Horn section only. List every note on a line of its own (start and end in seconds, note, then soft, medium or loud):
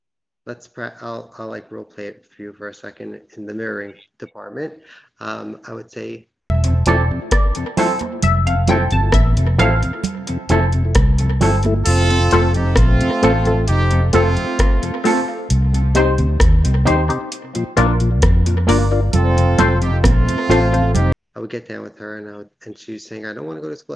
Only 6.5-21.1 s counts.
11.86 12.51 C4 loud
11.86 12.51 F4 loud
11.86 12.51 A4 loud
12.55 12.73 C4 medium
12.55 12.73 D#4 medium
12.55 12.73 G4 medium
12.77 13.64 A3 medium
12.77 13.64 C4 medium
12.77 13.64 F4 loud
13.68 14.05 C4 medium
13.68 14.05 D#4 medium
13.68 14.05 G4 loud
14.13 15.00 A3 medium
14.13 15.00 C4 medium
14.13 15.00 F4 loud
19.13 19.78 C4 loud
19.13 19.78 F4 loud
19.13 19.78 A4 loud
19.81 19.99 C4 medium
19.81 19.99 D#4 medium
19.81 19.99 G4 loud
20.04 20.91 A3 loud
20.04 20.91 C4 loud
20.04 20.91 F4 loud
20.94 21.12 C4 medium
20.94 21.12 D#4 loud
20.94 21.12 G4 medium